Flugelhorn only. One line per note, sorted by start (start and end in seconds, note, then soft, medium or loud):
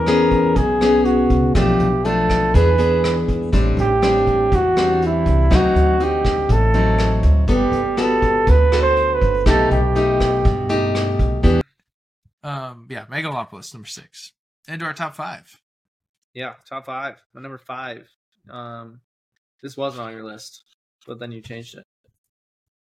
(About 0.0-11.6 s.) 0.00 0.57 A#4 medium
0.56 1.07 G#4 medium
1.05 1.55 F#4 medium
1.56 2.07 G4 medium
2.05 2.56 A4 medium
2.55 3.29 B4 loud
3.80 4.57 G4 medium
4.55 5.03 F#4 medium
5.06 5.57 E4 medium
5.55 6.05 F#4 medium
6.04 6.54 G4 medium
6.52 7.25 A4 medium
7.52 8.02 G4 medium
8.00 8.51 A4 medium
8.49 8.81 B4 loud
8.82 9.16 C5 loud
9.14 9.47 B4 medium
9.47 9.70 A4 loud
9.72 11.16 G4 medium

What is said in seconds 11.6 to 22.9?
Um, yeah, Megalopolis number six. Into our top five. Yeah, top five. My number five. Um, this wasn't on your list, but then you changed it.